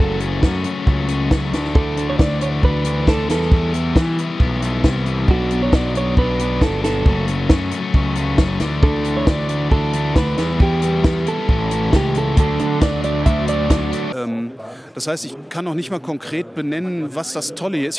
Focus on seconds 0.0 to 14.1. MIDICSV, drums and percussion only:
0, 0, Header, 1, 2, 480
1, 0, Start_track
1, 0, Tempo, 442478
1, 1901, Time_signature, 4, 2, 24, 8
1, 15323, End_track
2, 0, Start_track
2, 0, Title_t, "Drums"
2, 222, Note_on_c, 9, 42, 74
2, 330, Note_off_c, 9, 42, 0
2, 464, Note_on_c, 9, 36, 97
2, 466, Note_on_c, 9, 38, 87
2, 573, Note_off_c, 9, 36, 0
2, 574, Note_off_c, 9, 38, 0
2, 698, Note_on_c, 9, 42, 72
2, 806, Note_off_c, 9, 42, 0
2, 943, Note_on_c, 9, 36, 94
2, 1051, Note_off_c, 9, 36, 0
2, 1178, Note_on_c, 9, 42, 73
2, 1286, Note_off_c, 9, 42, 0
2, 1421, Note_on_c, 9, 36, 90
2, 1422, Note_on_c, 9, 38, 90
2, 1530, Note_off_c, 9, 36, 0
2, 1531, Note_off_c, 9, 38, 0
2, 1666, Note_on_c, 9, 42, 65
2, 1668, Note_on_c, 9, 38, 64
2, 1774, Note_off_c, 9, 42, 0
2, 1776, Note_off_c, 9, 38, 0
2, 1787, Note_on_c, 9, 38, 26
2, 1896, Note_off_c, 9, 38, 0
2, 1901, Note_on_c, 9, 36, 108
2, 2010, Note_off_c, 9, 36, 0
2, 2142, Note_on_c, 9, 42, 74
2, 2250, Note_off_c, 9, 42, 0
2, 2379, Note_on_c, 9, 36, 107
2, 2388, Note_on_c, 9, 38, 101
2, 2488, Note_off_c, 9, 36, 0
2, 2496, Note_off_c, 9, 38, 0
2, 2617, Note_on_c, 9, 42, 80
2, 2725, Note_off_c, 9, 42, 0
2, 2855, Note_on_c, 9, 36, 94
2, 2964, Note_off_c, 9, 36, 0
2, 3088, Note_on_c, 9, 42, 81
2, 3197, Note_off_c, 9, 42, 0
2, 3334, Note_on_c, 9, 36, 88
2, 3338, Note_on_c, 9, 38, 76
2, 3442, Note_off_c, 9, 36, 0
2, 3447, Note_off_c, 9, 38, 0
2, 3576, Note_on_c, 9, 42, 72
2, 3578, Note_on_c, 9, 38, 65
2, 3685, Note_off_c, 9, 42, 0
2, 3687, Note_off_c, 9, 38, 0
2, 3704, Note_on_c, 9, 38, 29
2, 3812, Note_off_c, 9, 38, 0
2, 3814, Note_on_c, 9, 36, 109
2, 3922, Note_off_c, 9, 36, 0
2, 4057, Note_on_c, 9, 42, 80
2, 4166, Note_off_c, 9, 42, 0
2, 4292, Note_on_c, 9, 36, 92
2, 4301, Note_on_c, 9, 38, 95
2, 4401, Note_off_c, 9, 36, 0
2, 4409, Note_off_c, 9, 38, 0
2, 4541, Note_on_c, 9, 42, 70
2, 4649, Note_off_c, 9, 42, 0
2, 4773, Note_on_c, 9, 36, 93
2, 4881, Note_off_c, 9, 36, 0
2, 5016, Note_on_c, 9, 42, 71
2, 5125, Note_off_c, 9, 42, 0
2, 5250, Note_on_c, 9, 36, 87
2, 5253, Note_on_c, 9, 38, 86
2, 5358, Note_off_c, 9, 36, 0
2, 5361, Note_off_c, 9, 38, 0
2, 5491, Note_on_c, 9, 42, 62
2, 5599, Note_off_c, 9, 42, 0
2, 5729, Note_on_c, 9, 36, 101
2, 5838, Note_off_c, 9, 36, 0
2, 5975, Note_on_c, 9, 42, 75
2, 6083, Note_off_c, 9, 42, 0
2, 6213, Note_on_c, 9, 36, 92
2, 6215, Note_on_c, 9, 38, 103
2, 6321, Note_off_c, 9, 36, 0
2, 6324, Note_off_c, 9, 38, 0
2, 6458, Note_on_c, 9, 42, 79
2, 6567, Note_off_c, 9, 42, 0
2, 6693, Note_on_c, 9, 36, 92
2, 6802, Note_off_c, 9, 36, 0
2, 6938, Note_on_c, 9, 42, 84
2, 7047, Note_off_c, 9, 42, 0
2, 7175, Note_on_c, 9, 36, 85
2, 7181, Note_on_c, 9, 38, 86
2, 7284, Note_off_c, 9, 36, 0
2, 7290, Note_off_c, 9, 38, 0
2, 7423, Note_on_c, 9, 42, 77
2, 7426, Note_on_c, 9, 38, 68
2, 7532, Note_off_c, 9, 42, 0
2, 7534, Note_off_c, 9, 38, 0
2, 7656, Note_on_c, 9, 36, 110
2, 7764, Note_off_c, 9, 36, 0
2, 7896, Note_on_c, 9, 42, 78
2, 8005, Note_off_c, 9, 42, 0
2, 8130, Note_on_c, 9, 38, 101
2, 8134, Note_on_c, 9, 36, 100
2, 8239, Note_off_c, 9, 38, 0
2, 8243, Note_off_c, 9, 36, 0
2, 8369, Note_on_c, 9, 42, 80
2, 8477, Note_off_c, 9, 42, 0
2, 8614, Note_on_c, 9, 36, 90
2, 8722, Note_off_c, 9, 36, 0
2, 8847, Note_on_c, 9, 42, 81
2, 8956, Note_off_c, 9, 42, 0
2, 9091, Note_on_c, 9, 38, 97
2, 9094, Note_on_c, 9, 36, 88
2, 9199, Note_off_c, 9, 38, 0
2, 9202, Note_off_c, 9, 36, 0
2, 9327, Note_on_c, 9, 42, 70
2, 9330, Note_on_c, 9, 38, 65
2, 9436, Note_off_c, 9, 42, 0
2, 9438, Note_off_c, 9, 38, 0
2, 9575, Note_on_c, 9, 36, 114
2, 9683, Note_off_c, 9, 36, 0
2, 9813, Note_on_c, 9, 42, 74
2, 9922, Note_off_c, 9, 42, 0
2, 10056, Note_on_c, 9, 36, 101
2, 10056, Note_on_c, 9, 38, 98
2, 10164, Note_off_c, 9, 36, 0
2, 10164, Note_off_c, 9, 38, 0
2, 10295, Note_on_c, 9, 42, 78
2, 10403, Note_off_c, 9, 42, 0
2, 10537, Note_on_c, 9, 36, 90
2, 10646, Note_off_c, 9, 36, 0
2, 10776, Note_on_c, 9, 42, 82
2, 10884, Note_off_c, 9, 42, 0
2, 11018, Note_on_c, 9, 36, 97
2, 11019, Note_on_c, 9, 38, 89
2, 11126, Note_off_c, 9, 36, 0
2, 11127, Note_off_c, 9, 38, 0
2, 11258, Note_on_c, 9, 42, 76
2, 11260, Note_on_c, 9, 38, 71
2, 11366, Note_off_c, 9, 42, 0
2, 11368, Note_off_c, 9, 38, 0
2, 11499, Note_on_c, 9, 36, 106
2, 11608, Note_off_c, 9, 36, 0
2, 11737, Note_on_c, 9, 42, 85
2, 11845, Note_off_c, 9, 42, 0
2, 11979, Note_on_c, 9, 38, 103
2, 11980, Note_on_c, 9, 36, 106
2, 12088, Note_off_c, 9, 36, 0
2, 12088, Note_off_c, 9, 38, 0
2, 12222, Note_on_c, 9, 42, 82
2, 12330, Note_off_c, 9, 42, 0
2, 12462, Note_on_c, 9, 36, 90
2, 12571, Note_off_c, 9, 36, 0
2, 12704, Note_on_c, 9, 42, 82
2, 12813, Note_off_c, 9, 42, 0
2, 12940, Note_on_c, 9, 38, 87
2, 12942, Note_on_c, 9, 36, 84
2, 13048, Note_off_c, 9, 38, 0
2, 13051, Note_off_c, 9, 36, 0
2, 13178, Note_on_c, 9, 42, 73
2, 13286, Note_off_c, 9, 42, 0
2, 13420, Note_on_c, 9, 42, 87
2, 13422, Note_on_c, 9, 36, 106
2, 13528, Note_off_c, 9, 42, 0
2, 13531, Note_off_c, 9, 36, 0
2, 13663, Note_on_c, 9, 42, 60
2, 13772, Note_off_c, 9, 42, 0
2, 13901, Note_on_c, 9, 42, 82
2, 13903, Note_on_c, 9, 36, 103
2, 13903, Note_on_c, 9, 38, 96
2, 14009, Note_off_c, 9, 42, 0
2, 14011, Note_off_c, 9, 36, 0
2, 14011, Note_off_c, 9, 38, 0
2, 14143, Note_on_c, 9, 42, 63
2, 14251, Note_off_c, 9, 42, 0
2, 14384, Note_on_c, 9, 36, 97
2, 14384, Note_on_c, 9, 42, 78
2, 14492, Note_off_c, 9, 42, 0
2, 14493, Note_off_c, 9, 36, 0
2, 14623, Note_on_c, 9, 42, 69
2, 14731, Note_off_c, 9, 42, 0
2, 14864, Note_on_c, 9, 36, 80
2, 14865, Note_on_c, 9, 42, 72
2, 14868, Note_on_c, 9, 38, 91
2, 14972, Note_off_c, 9, 36, 0
2, 14974, Note_off_c, 9, 42, 0
2, 14976, Note_off_c, 9, 38, 0
2, 15109, Note_on_c, 9, 42, 61
2, 15218, Note_off_c, 9, 42, 0
2, 15323, End_track
0, 0, End_of_file